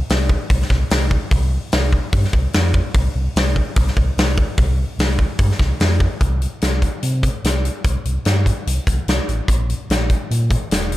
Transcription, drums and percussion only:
0.09 snare loud
0.09 open hi-hat soft
0.29 kick medium
0.50 kick loud
0.50 open hi-hat medium
0.62 snare soft
0.70 kick medium
0.70 snare soft
0.90 snare loud
0.90 open hi-hat medium
1.11 kick medium
1.31 kick loud
1.31 open hi-hat medium
1.72 snare loud
1.72 open hi-hat medium
1.93 kick medium
2.13 kick loud
2.13 open hi-hat medium
2.24 snare soft
2.33 kick medium
2.53 snare loud
2.53 open hi-hat medium
2.74 kick medium
2.94 kick loud
2.94 open hi-hat medium
3.36 snare loud
3.36 open hi-hat medium
3.56 kick medium
3.76 kick loud
3.76 open hi-hat medium
3.88 snare soft
3.97 kick medium
4.18 snare loud
4.18 open hi-hat medium
4.38 kick medium
4.58 kick loud
4.58 open hi-hat medium
4.99 snare loud
4.99 open hi-hat medium
5.19 kick medium
5.38 kick loud
5.38 open hi-hat medium
5.51 snare soft
5.59 kick medium
5.59 snare soft
5.80 snare loud
5.80 open hi-hat medium
6.00 kick medium
6.21 kick medium
6.21 closed hi-hat medium
6.42 closed hi-hat soft
6.61 snare medium
6.61 closed hi-hat medium
6.82 kick medium
6.82 closed hi-hat soft
7.03 closed hi-hat medium
7.23 kick medium
7.23 closed hi-hat medium
7.44 snare medium
7.44 closed hi-hat medium
7.65 closed hi-hat medium
7.85 kick loud
7.85 closed hi-hat medium
8.05 closed hi-hat medium
8.25 snare medium
8.25 closed hi-hat medium
8.46 kick medium
8.46 closed hi-hat medium
8.67 closed hi-hat medium
8.87 kick medium
8.87 closed hi-hat medium
9.08 snare loud
9.08 closed hi-hat medium
9.29 closed hi-hat soft
9.48 kick medium
9.48 closed hi-hat medium
9.70 closed hi-hat medium
9.90 snare medium
9.90 closed hi-hat medium
10.10 kick medium
10.10 closed hi-hat soft
10.31 closed hi-hat medium
10.51 kick medium
10.51 closed hi-hat medium
10.71 snare loud
10.71 closed hi-hat medium
10.92 closed hi-hat medium

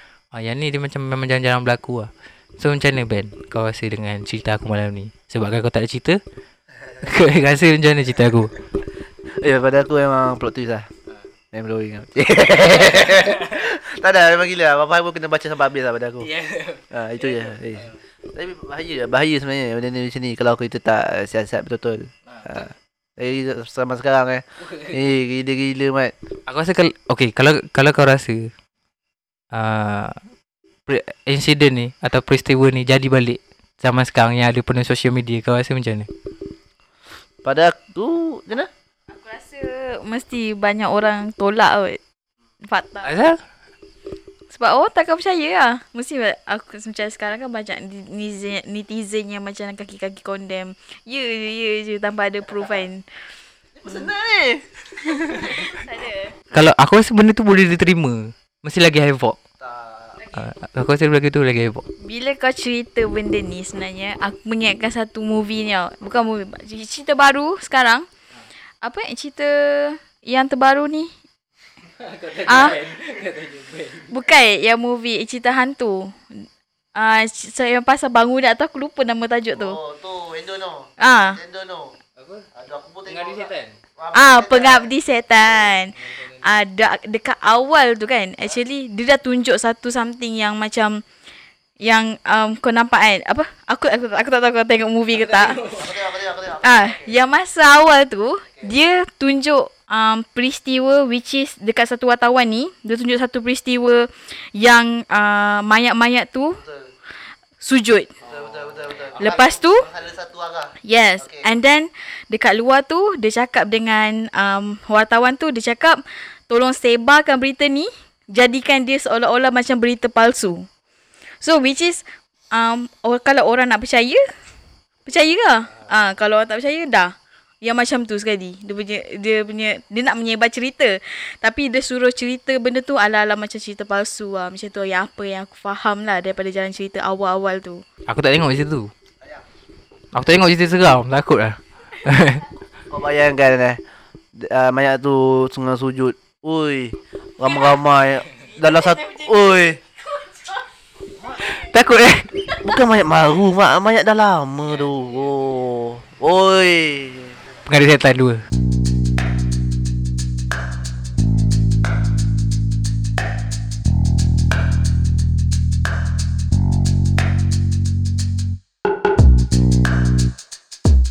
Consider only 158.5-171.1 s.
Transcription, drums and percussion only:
158.53 shaker soft
158.72 shaker soft
158.85 shaker medium
159.05 shaker soft
159.18 finger snap medium
159.18 shaker soft
159.39 shaker soft
159.52 shaker medium
159.72 shaker soft
159.86 shaker soft
160.05 shaker soft
160.19 shaker medium
160.38 shaker soft
160.52 finger snap medium
160.52 shaker soft
160.72 shaker soft
160.85 shaker medium
161.05 shaker soft
161.18 shaker soft
161.38 shaker soft
161.51 shaker medium
161.71 shaker soft
161.85 finger snap medium
161.85 shaker soft
162.05 shaker soft
162.18 shaker medium
162.38 shaker soft
162.52 shaker soft
162.72 shaker soft
162.85 shaker medium
163.05 shaker soft
163.18 finger snap medium
163.18 shaker soft
163.38 shaker soft
163.52 shaker medium
163.72 shaker soft
163.85 shaker soft
164.05 shaker soft
164.19 shaker medium
164.38 shaker soft
164.51 finger snap medium
164.51 shaker soft
164.72 shaker soft
164.85 shaker medium
165.05 shaker soft
165.19 shaker soft
165.38 shaker soft
165.52 shaker medium
165.72 shaker soft
165.85 finger snap medium
165.85 shaker soft
166.06 shaker soft
166.19 shaker medium
166.39 shaker soft
166.52 shaker soft
166.72 shaker soft
166.86 shaker medium
167.05 shaker soft
167.18 finger snap medium
167.18 shaker soft
167.39 shaker soft
167.52 shaker medium
167.72 shaker soft
167.86 shaker soft
168.06 shaker soft
168.19 shaker medium
168.39 shaker soft
168.85 cross-stick medium
169.05 cross-stick medium
169.19 kick loud
169.19 shaker soft
169.39 shaker soft
169.52 shaker medium
169.72 shaker soft
169.85 finger snap loud
169.85 shaker soft
170.05 shaker soft
170.19 shaker medium
170.39 shaker soft
170.52 shaker soft
170.72 shaker soft
170.85 kick loud
170.85 shaker medium
171.05 shaker soft

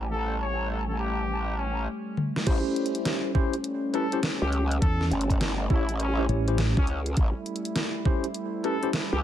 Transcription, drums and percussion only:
2.17 high tom medium
2.36 snare medium
2.47 kick loud
2.47 closed hi-hat medium
2.47 crash loud
2.76 closed hi-hat soft
2.86 closed hi-hat medium
2.95 closed hi-hat medium
3.05 snare loud
3.05 closed hi-hat medium
3.35 kick loud
3.53 closed hi-hat medium
3.64 closed hi-hat medium
3.94 cross-stick medium
3.94 closed hi-hat soft
4.12 closed hi-hat medium
4.23 snare loud
4.23 closed hi-hat medium
4.53 closed hi-hat soft
4.71 closed hi-hat medium
4.82 kick loud
4.82 closed hi-hat medium
5.01 snare soft
5.11 closed hi-hat soft
5.21 closed hi-hat medium
5.30 kick medium
5.30 closed hi-hat medium
5.41 snare loud
5.41 closed hi-hat medium
5.70 kick loud
5.89 closed hi-hat medium
6.00 cross-stick medium
6.00 closed hi-hat medium
6.29 closed hi-hat soft
6.48 closed hi-hat medium
6.58 snare loud
6.58 closed hi-hat medium
6.77 kick loud
6.77 cross-stick soft
6.87 closed hi-hat soft
7.06 closed hi-hat medium
7.17 kick loud
7.17 closed hi-hat medium
7.46 closed hi-hat medium
7.56 closed hi-hat medium
7.65 closed hi-hat medium
7.76 snare loud
7.76 closed hi-hat medium
8.05 kick loud
8.24 closed hi-hat medium
8.34 closed hi-hat medium
8.64 cross-stick soft
8.64 closed hi-hat soft
8.83 closed hi-hat medium
8.93 snare loud
8.93 closed hi-hat medium

